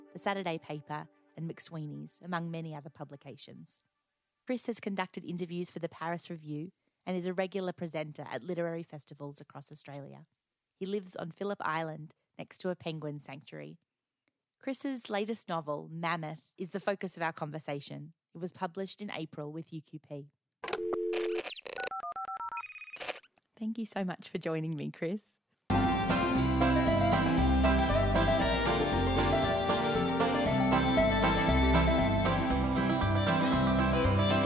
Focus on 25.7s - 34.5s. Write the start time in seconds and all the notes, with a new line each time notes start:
Already playing: G1 F2 G4
25.71 C4 F4 A5
25.83 A1 A2
26.08 A#1 F3 G3 A3 C4 F4 C5 G5
26.23 C4 F4
26.35 C2 C3 E4
26.60 E3 G3 C4 E4 C5 F5 G5
26.74 C4 E4 D#5
26.86 G1 G2 E5
27.01 F5
27.11 E3 G3 C4 E4 C5 G5
27.26 G#5
27.38 C2 C3 G4 G5
27.52 C5
27.63 E3 G3 C4 E4 C5 E5 G5
27.78 G5
27.89 G1 G2 E5
28.02 G4
28.14 E3 G3 C4 E4 G4 C5 G5
28.28 C4 E4 E5
28.39 A#1 A#2 A#4 D5
28.54 C5
28.65 D3 A#3 D4 F4 G4 A#4 D5 A#5
28.79 D4 F4 A4
28.91 F1 F2 A#4
29.07 C5
29.16 D3 A#3 D4 F4 D5 A#5
29.30 D4 F4 E5
29.42 A#1 A#2 D5
29.68 D3 A#3 D4 F4 D5 A#5
29.83 A#4
29.94 F1 F2 A4
30.08 A#4
30.19 D3 A#3 D4 F4 C5 D5 A#5
30.34 D5
30.45 C2 C3 A4 E5
30.60 G5
30.71 E3 G3 C4 E4 C5 G5
30.85 C4 E4
30.97 G1 G2 E5
31.11 D5
31.22 E3 G3 C4 E4 A#4 C5 G5
31.37 D5
31.48 C2 C3 E5
31.63 G4
31.73 E3 G3 C4 E4 C5 G5
31.87 C4 E4 E5
31.98 G1 G2 E5
32.24 E3 G3 C4 E4 G4 C5 G5
32.38 C4 E4
32.50 C2 C3 E3
32.64 G3
32.75 E3 G3 C4 E4 C5 G5
32.89 C4 E4
33.01 G2 G4
33.15 E4 D5
33.27 E3 G3 C4 E4 C5 E5 G5
33.41 E3 C4 E4 E5
33.52 C2 C3 C4
33.67 G4
33.78 E3 G3 C4 E4 C5 G5
33.92 C4 E4 B4
34.04 G2 G3 C5
34.17 E4 D5
34.29 E3 G3 C4 E4 C5 E5 G5